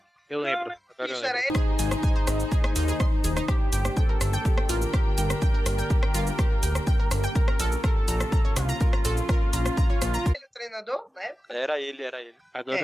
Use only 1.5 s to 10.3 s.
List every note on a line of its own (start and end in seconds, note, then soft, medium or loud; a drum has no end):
1.50 3.44 C3 medium
1.50 3.44 D#3 medium
1.50 3.39 D#4 loud
1.50 3.44 D#4 loud
1.50 3.48 D#4 medium
1.50 3.48 G#4 medium
1.50 5.03 C5 medium
1.50 3.48 G#5 medium
1.55 3.46 A#3 medium
1.55 1.63 G#4 loud
1.55 kick loud
1.55 cross-stick medium
1.55 shaker soft
1.79 1.95 G#1 loud
1.79 1.87 G#5 medium
1.79 open hi-hat loud
1.79 shaker medium
1.91 cross-stick medium
1.91 shaker soft
2.03 2.08 G#5 loud
2.03 kick loud
2.03 shaker soft
2.16 2.23 C5 medium
2.27 2.43 G#1 loud
2.27 cross-stick medium
2.27 open hi-hat medium
2.27 shaker medium
2.40 shaker soft
2.52 2.63 G#4 medium
2.52 kick loud
2.52 shaker soft
2.64 2.68 G#5 medium
2.64 cross-stick medium
2.76 2.92 D#2 loud
2.76 2.88 D#4 loud
2.76 open hi-hat loud
2.76 shaker medium
2.88 2.93 G#4 loud
2.88 shaker soft
3.00 3.05 C6 medium
3.00 kick loud
3.00 cross-stick medium
3.00 shaker soft
3.24 3.40 D#1 loud
3.24 3.29 G#4 medium
3.24 open hi-hat medium
3.24 shaker medium
3.37 3.48 D#4 loud
3.37 cross-stick medium
3.37 shaker soft
3.48 7.32 D3 medium
3.48 7.32 G3 medium
3.48 10.34 A#3 medium
3.48 7.35 D4 medium
3.48 3.98 G4 loud
3.48 7.32 G4 loud
3.48 3.56 G4 loud
3.48 kick loud
3.48 cross-stick medium
3.48 shaker soft
3.68 10.34 A#3 medium
3.68 8.85 G4 medium
3.68 8.38 G5 medium
3.73 3.89 G1 loud
3.73 3.80 G5 medium
3.73 open hi-hat loud
3.73 shaker medium
3.85 cross-stick medium
3.85 shaker soft
3.97 4.71 A4 loud
3.97 4.01 G5 loud
3.97 kick loud
3.97 shaker soft
4.09 4.17 A#4 medium
4.21 4.37 G1 loud
4.21 cross-stick medium
4.21 open hi-hat medium
4.21 shaker medium
4.33 4.45 G5 loud
4.33 shaker soft
4.45 4.57 G4 medium
4.45 kick loud
4.45 shaker soft
4.58 4.62 G5 medium
4.58 cross-stick medium
4.69 4.85 A1 loud
4.69 4.77 F4 loud
4.69 7.26 A#4 loud
4.69 open hi-hat loud
4.69 shaker medium
4.82 shaker soft
4.93 5.01 G4 loud
4.93 kick loud
4.93 cross-stick medium
4.93 shaker soft
5.18 5.34 G1 medium
5.18 5.26 G5 medium
5.18 open hi-hat medium
5.18 shaker medium
5.30 cross-stick medium
5.30 shaker soft
5.42 5.47 G5 loud
5.42 kick loud
5.42 shaker soft
5.54 5.62 A#4 medium
5.66 5.82 G1 loud
5.66 cross-stick medium
5.66 open hi-hat loud
5.66 shaker medium
5.78 5.90 G5 loud
5.78 shaker soft
5.90 6.02 G4 medium
5.90 kick loud
5.90 shaker soft
6.03 6.07 G5 medium
6.03 cross-stick medium
6.14 6.31 G1 loud
6.14 6.22 F4 loud
6.14 open hi-hat medium
6.14 shaker medium
6.27 shaker soft
6.39 6.47 G4 loud
6.39 kick loud
6.39 cross-stick soft
6.39 shaker soft
6.63 6.79 D1 medium
6.63 6.71 G5 medium
6.63 open hi-hat loud
6.63 shaker medium
6.75 cross-stick medium
6.75 shaker soft
6.87 6.92 G5 loud
6.87 kick loud
6.87 shaker soft
6.99 7.07 A#4 medium
7.11 7.27 G1 medium
7.11 cross-stick medium
7.11 open hi-hat loud
7.11 shaker medium
7.24 7.35 G5 loud
7.24 shaker soft
7.35 10.34 C#3 medium
7.35 10.34 F3 medium
7.35 10.34 C#4 medium
7.35 10.34 F4 loud
7.35 7.47 A#4 medium
7.35 7.80 A#4 loud
7.35 kick loud
7.35 shaker soft
7.48 10.34 F4 medium
7.48 7.52 A#5 medium
7.48 cross-stick medium
7.60 7.76 A#1 loud
7.60 7.68 A4 loud
7.60 open hi-hat loud
7.60 shaker medium
7.72 shaker soft
7.84 8.58 A4 loud
7.84 7.92 A#4 loud
7.84 kick loud
7.84 cross-stick soft
7.84 shaker soft
8.08 8.24 A#1 loud
8.08 8.16 A#5 medium
8.08 open hi-hat loud
8.08 shaker medium
8.20 cross-stick medium
8.20 shaker soft
8.30 10.34 F5 medium
8.30 8.37 A#5 loud
8.30 kick loud
8.30 shaker soft
8.45 8.52 C#5 medium
8.56 8.72 C2 loud
8.56 10.34 F4 loud
8.56 cross-stick medium
8.56 open hi-hat loud
8.56 shaker medium
8.69 8.80 A#5 loud
8.69 shaker soft
8.81 8.92 A#4 medium
8.81 kick loud
8.81 shaker soft
8.93 8.98 A#5 medium
8.93 cross-stick soft
9.05 9.21 A#1 medium
9.05 9.13 A4 loud
9.05 open hi-hat loud
9.05 shaker medium
9.17 shaker soft
9.29 9.37 A#4 loud
9.29 kick loud
9.29 cross-stick medium
9.29 shaker soft
9.53 9.69 A#1 loud
9.53 9.61 A#5 medium
9.53 open hi-hat loud
9.53 shaker medium
9.66 cross-stick medium
9.66 shaker soft
9.77 9.82 A#5 loud
9.77 kick loud
9.77 shaker soft
9.90 9.97 C#5 medium
10.02 10.18 A#1 loud
10.02 cross-stick medium
10.02 open hi-hat loud
10.02 shaker medium
10.14 10.25 A#5 loud
10.14 shaker soft
10.26 10.34 A#4 medium
10.26 kick loud
10.26 shaker soft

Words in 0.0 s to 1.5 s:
Eu lembro. Não, eu Isso era lembro.